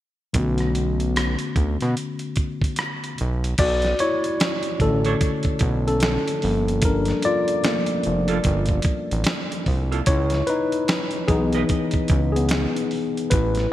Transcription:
0.33 B1 D3 A3 B3, kick, closed hi-hat
0.38 C#4 F#4
0.58 cross-stick, closed hi-hat
0.75 closed hi-hat
1.00 closed hi-hat
1.16 cross-stick, closed hi-hat
1.39 closed hi-hat
1.56 D2, kick, closed hi-hat
1.81 B2, cross-stick, closed hi-hat
1.97 closed hi-hat
2.19 closed hi-hat
2.36 kick, closed hi-hat
2.62 kick, closed hi-hat
2.76 cross-stick, closed hi-hat
3.04 closed hi-hat
3.18 B1, closed hi-hat
3.44 closed hi-hat
3.58 B1 F#4 D5, kick, closed hi-hat, crash
3.82 snare, closed hi-hat
3.99 E4 C#5, closed hi-hat
4.24 closed hi-hat
4.40 snare, closed hi-hat
4.63 closed hi-hat
4.80 A1 D3 A3 C#4 A4, kick, closed hi-hat
5.05 D4 A4 C#5, closed hi-hat
5.21 kick, closed hi-hat
5.43 kick, closed hi-hat
5.59 B1, kick, closed hi-hat
5.88 C#4 A4, closed hi-hat
6.00 snare, closed hi-hat
6.28 closed hi-hat
6.42 G1 F3 G3 A#3, open hi-hat
6.68 closed hi-hat
6.82 D4 A#4, kick, closed hi-hat
7.05 snare, closed hi-hat
7.22 F4 D5, closed hi-hat
7.48 closed hi-hat
7.64 F3 A3 A#3, snare, closed hi-hat
7.86 closed hi-hat
8.03 F1, closed hi-hat
8.28 A#3 F4 A4, closed hi-hat
8.44 G1, kick, closed hi-hat
8.66 kick, closed hi-hat
8.82 kick, closed hi-hat
9.11 A1, closed hi-hat
9.24 snare, closed hi-hat
9.52 closed hi-hat
9.66 C2, kick, open hi-hat
9.92 A#3 F4 A4, closed hi-hat
10.06 C#2 E4 C#5, kick, closed hi-hat
10.30 snare, closed hi-hat
10.47 D#4 B4, closed hi-hat
10.72 closed hi-hat
10.88 snare, closed hi-hat
11.11 closed hi-hat
11.28 B1 E3 B3 D#4 G#4, kick, closed hi-hat
11.53 E4 B4 D#5, closed hi-hat
11.69 kick, closed hi-hat
11.91 kick, closed hi-hat
12.08 C#2, kick, closed hi-hat
12.32 B3 G#4, closed hi-hat
12.49 snare, closed hi-hat
12.76 closed hi-hat
12.91 open hi-hat
13.17 closed hi-hat
13.30 A1 E4 B4, kick, closed hi-hat
13.55 snare, closed hi-hat

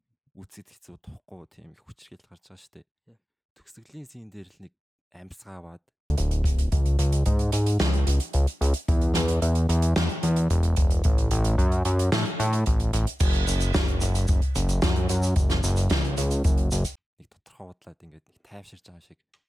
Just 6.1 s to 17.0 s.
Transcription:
6.18 D1, closed hi-hat
6.31 closed hi-hat
6.44 D1, kick, closed hi-hat
6.58 closed hi-hat
6.72 C#2, kick, closed hi-hat
6.85 closed hi-hat
6.99 C#2, closed hi-hat
7.12 closed hi-hat
7.26 G#2, kick, closed hi-hat
7.39 closed hi-hat
7.52 G#2, closed hi-hat
7.66 closed hi-hat
7.79 C#2, snare, closed hi-hat
7.93 closed hi-hat
8.07 C#2, closed hi-hat
8.20 closed hi-hat
8.33 C#2, closed hi-hat
8.47 closed hi-hat
8.61 C#2, closed hi-hat
8.74 closed hi-hat
8.88 E2, kick, closed hi-hat
9.01 closed hi-hat
9.14 E2, snare, closed hi-hat
9.28 closed hi-hat
9.42 E2, closed hi-hat
9.55 closed hi-hat
9.69 E2, closed hi-hat
9.82 closed hi-hat
9.96 E2, snare, closed hi-hat
10.09 closed hi-hat
10.23 E2, closed hi-hat
10.36 closed hi-hat
10.50 E1, closed hi-hat
10.63 closed hi-hat
10.76 E1, kick, closed hi-hat
10.90 closed hi-hat
11.04 A1, kick, closed hi-hat
11.18 closed hi-hat
11.31 A1, closed hi-hat
11.44 closed hi-hat
11.58 F#2, kick, closed hi-hat
11.72 closed hi-hat
11.85 F#2, closed hi-hat
11.99 closed hi-hat
12.12 A2, snare, closed hi-hat
12.25 closed hi-hat
12.39 A2, closed hi-hat
12.53 closed hi-hat
12.66 A1, kick, closed hi-hat
12.80 closed hi-hat
12.93 A1, closed hi-hat
13.07 closed hi-hat
13.20 F#1, kick, closed hi-hat, crash, shaker
13.33 closed hi-hat
13.47 F#1, closed hi-hat, shaker
13.60 closed hi-hat, shaker
13.74 F#1, kick, snare, closed hi-hat, shaker
13.88 closed hi-hat
14.01 F#1, closed hi-hat, shaker
14.15 closed hi-hat, shaker
14.28 F#1, kick, closed hi-hat, shaker
14.42 closed hi-hat
14.55 F#1, closed hi-hat, shaker
14.69 closed hi-hat, shaker
14.82 F#2, kick, snare, closed hi-hat, shaker
14.96 closed hi-hat
15.09 F#2, closed hi-hat, shaker
15.23 closed hi-hat, shaker
15.36 F#1, kick, closed hi-hat, shaker
15.50 snare, closed hi-hat
15.64 F#1, closed hi-hat, shaker
15.76 closed hi-hat, shaker
15.90 C#2, kick, snare, closed hi-hat, shaker
16.04 closed hi-hat
16.17 C#2, closed hi-hat, shaker
16.31 closed hi-hat, shaker
16.44 F#1, kick, closed hi-hat, shaker
16.57 closed hi-hat
16.72 F#1, closed hi-hat, shaker
16.85 closed hi-hat, shaker

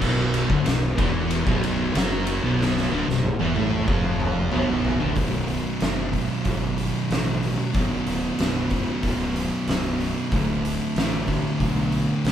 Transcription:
0.01 B0 B1 B2, kick, crash
0.34 ride
0.50 D1 D2 D3, kick
0.65 B0 B1, snare, ride
0.98 E1 E2 E3, kick, ride
1.31 ride
1.46 B0 B1 B2, kick
1.64 ride
1.95 F#1 F#2 F#3, snare, ride
2.27 ride
2.44 B0 B1 B2
2.61 snare
2.77 snare
2.92 D1 D2 D3
3.08 B0 B1, snare
3.23 B0 B1, high tom
3.39 E1 E2 E3
3.55 A1 A2 A3, high tom
3.72 mid tom
3.87 F1 F2 F3, kick
4.04 mid tom
4.20 mid tom
4.51 B0 B1 B2, mid tom
4.68 floor tom
4.85 floor tom
4.99 D1 D2 D3, floor tom
5.16 B0 B1 F#2 B2, kick, open hi-hat
5.48 open hi-hat
5.80 F#1, snare, open hi-hat
6.12 B1 F#2 B2, kick, open hi-hat
6.45 G1, kick, open hi-hat
6.78 open hi-hat
7.10 A1, snare, open hi-hat
7.43 open hi-hat
7.73 F#1 B1 F#2 B2, kick, open hi-hat
8.07 D1, open hi-hat
8.39 B0, snare, open hi-hat
8.70 B1 F#2 B2, kick, open hi-hat
9.03 D1, kick, open hi-hat
9.36 open hi-hat
9.67 B0, snare, open hi-hat
10.01 open hi-hat
10.31 D1 D2 A2 D3, kick, open hi-hat
10.65 open hi-hat
10.96 A1, snare, open hi-hat
11.26 D2 A2 D3, kick, open hi-hat
11.60 B1, kick, open hi-hat
11.92 open hi-hat
12.24 B1, snare, open hi-hat

